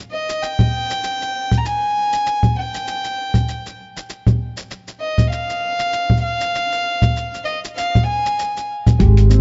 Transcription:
0.11 D#5
0.29 shaker
0.42 G5, shaker
0.59 low conga, shaker
0.90 shaker
1.04 shaker
1.22 shaker
1.52 low conga, shaker
1.57 A#5
1.65 G#5, shaker
2.13 shaker
2.26 shaker
2.43 low conga, shaker
2.57 G5
2.74 shaker
2.88 shaker
3.04 shaker
3.34 low conga, shaker
3.48 shaker
3.66 shaker
3.97 shaker
4.10 shaker
4.27 low conga, shaker
4.57 shaker
4.71 shaker
4.88 shaker
5.00 D#5
5.18 low conga, shaker
5.31 F5, shaker
5.50 shaker
5.79 shaker
5.93 shaker
6.10 low conga
6.17 shaker
6.23 F5
6.41 shaker
6.55 shaker
6.72 shaker
7.02 low conga, shaker
7.16 shaker
7.34 shaker
7.45 D#5
7.65 shaker
7.77 F5, shaker
7.95 low conga, shaker
8.07 G#5
8.26 shaker
8.39 shaker
8.57 shaker
8.87 low conga, shaker
8.99 G#1 G#3 G4, kick, closed hi-hat, shaker
9.17 closed hi-hat, shaker
9.30 C4, shaker

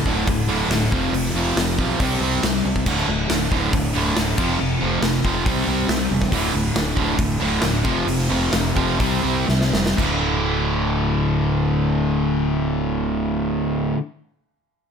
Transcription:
Already playing: D2 A2 D3
0.05 D1 D2 A2 D3, kick
0.26 D1 D2 A2, kick, open hi-hat
0.47 D1 D2 A2 D3
0.68 D1 D2 A2, snare, open hi-hat
0.73 D3
0.92 F1 F2 C3 F3, kick
1.12 F1 F2 C3, open hi-hat
1.25 snare
1.34 F1 F2 C3 F3
1.56 F1 F2 C3, snare, open hi-hat
1.78 B1 F2 C3 F3, kick
2.00 C2 C3 G3 C4, kick, open hi-hat
2.20 C2 C3 G3 C4
2.43 C2 C3 G3, snare, open hi-hat
2.65 C2 C3 G3
2.76 kick
2.86 D1 D2 A2 D3, kick, crash
2.97 snare
3.07 D1 D2 A2
3.29 D1 D2 A2, snare, open hi-hat
3.51 D1 D2 A2 D3, kick
3.73 D1 D2 A2, kick, open hi-hat
3.93 D1 D2 A2 D3
4.15 D1 D2 A2 D3, snare, open hi-hat
4.38 F1 F2 C3 F3, kick, crash
4.58 F1 F2 C3
4.80 F1 F2 C3 F3
5.02 F1 F2 C3, snare, open hi-hat
5.23 F1 F2 C3 F3, kick
5.45 C2 C3 G3 C4, kick, open hi-hat
5.67 C2 C3 G3 C4
5.89 C2 C3 G3, snare, open hi-hat
6.09 E1 C3 G3
6.22 kick, snare
6.31 D1 D2 A2 D3, kick, open hi-hat
6.53 D1 D2 A2
6.73 D1 D2 A2, snare, open hi-hat
6.95 D1 D2 A2 D3, kick
7.16 D1 D2 A2, kick, open hi-hat
7.39 D1 D2 A2 D3
7.61 D1 D2 A2 D3, snare, open hi-hat
7.84 F1 F2 C3 F3, kick
8.07 F1 F2 C3, open hi-hat
8.19 snare
8.30 F1 F2 C3 F3
8.53 F1 F2 C3, snare, open hi-hat
8.76 F1 F2 C3 F3, kick
9.00 C2 C3 G3 C4, kick, open hi-hat
9.23 C2 C3 G3 C4
9.48 C2 C3 G3, snare
9.61 snare
9.73 F1 C3 G3, snare
9.86 snare
9.97 D1 D2 A2 D3, kick, crash

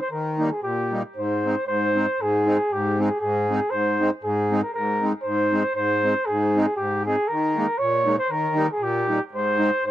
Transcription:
0.01 C5
0.11 D#3 A#4
0.39 G3 A#3 D#4
0.52 G#4
0.63 A#2 G4
0.91 G3 A#3 D#4
1.16 G#2 C5
1.46 G#3 C4 D#4
1.67 G#2 C5
1.96 G#3 C4 D#4
2.21 G#2 G#4
2.47 G#3 C4 D#4
2.72 G#2 G4
2.99 G#3 C4 D#4 G#4
3.20 G#2 G#4
3.49 G#3 C4 D#4
3.70 G#2 C5
4.00 G#3 C4 D#4
4.24 G#2 G#4
4.51 G#3 C4 D#4
4.62 A#4
4.75 G#2 A#4
5.02 G#3 C4 D#4
5.23 G#2 C5
5.52 G#3 C4 D#4
5.75 G#2 C5
6.03 G#3 C4 D#4
6.26 G#2 G#4
6.57 G#3 C4 D#4
6.76 G#2 G4
7.06 G#3 C4 D#4 G#4
7.28 D#3 A#4
7.57 G#3 A#3 D#4
7.78 A#2 C#5
8.06 G#3 A#3 D#4
8.19 C5
8.30 D#3 A#4
8.55 G3 A#3 D#4
8.71 G#4
8.80 A#2 G4
9.09 G3 A#3 D#4
9.31 G#2 C5
9.59 G#3 C4 D#4
9.84 G#2 C5

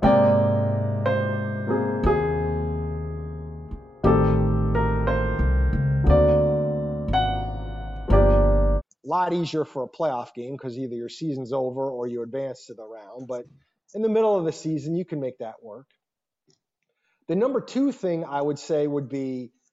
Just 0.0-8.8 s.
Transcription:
0.02 G#2 C3 G#3 A#3 D5 G5
1.06 C5
1.67 A#3 C4 G#4
2.03 D#2 G#4
3.71 muted upright bass stroke
4.04 A1 D#3 G3 C4 G4 A4
4.75 A#4
5.07 C5
5.39 C2
5.73 C#2
6.04 D2 D3 A#3 C4
6.09 F#4 D5
7.08 G#1
7.13 F#5
8.08 G1 F3 A#3 D4
8.13 G4 D5

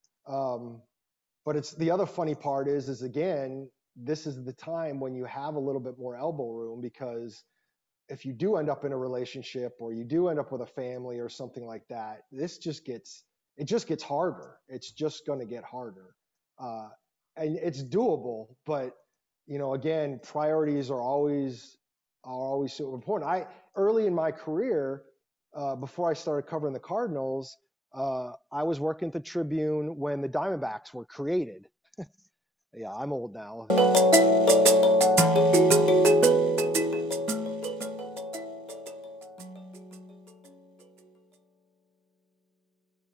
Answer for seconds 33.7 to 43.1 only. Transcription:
Already playing: A3 A4 C#5
33.78 B4 F#5
33.95 C#5, maracas
34.13 E4 E5, maracas
34.47 A4 C#5 D5, maracas
34.65 A4 C#5, maracas
34.83 C#5
35.01 F#5, maracas
35.18 E3, maracas
35.36 G#4 C#5
35.53 E4 F#4, maracas
35.70 E3 G#4, maracas
35.88 F#4 C#5
36.05 G#4, maracas
36.23 B3 B4, maracas
36.58 G#4, maracas
36.75 E4 G#4, maracas
36.93 G#4
37.11 C#5, maracas
37.28 A3, maracas
37.46 C#5
37.63 A4 B4, maracas
37.81 A3 C#5, maracas
37.99 B4 F#5
38.17 C#5, maracas
38.33 E4 E5, maracas
38.69 A4 C#5 D5, maracas
38.86 A4 C#5, maracas
39.04 C#5
39.21 F#5, maracas
39.38 F#3, maracas
39.56 A4 D5
39.73 F#4 G#4, maracas
39.91 F#3 A4, maracas
40.09 G#4 D5
40.27 A4, maracas
40.44 C#4 C#5, maracas
40.79 F#4 A4 B4, maracas
40.97 F#4 A4, maracas
41.15 A4
41.32 D5, maracas

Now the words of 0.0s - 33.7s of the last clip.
Um, but it's the other funny part is is again, this is the time when you have a little bit more elbow room because if you do end up in a relationship or you do end up with a family or something like that, this just gets it just gets harder. It's just going to get harder, uh, and it's doable. But you know, again, priorities are always are always so important. I early in my career, uh, before I started covering the Cardinals, uh, I was working at the Tribune when the Diamondbacks were created. yeah, I'm old now.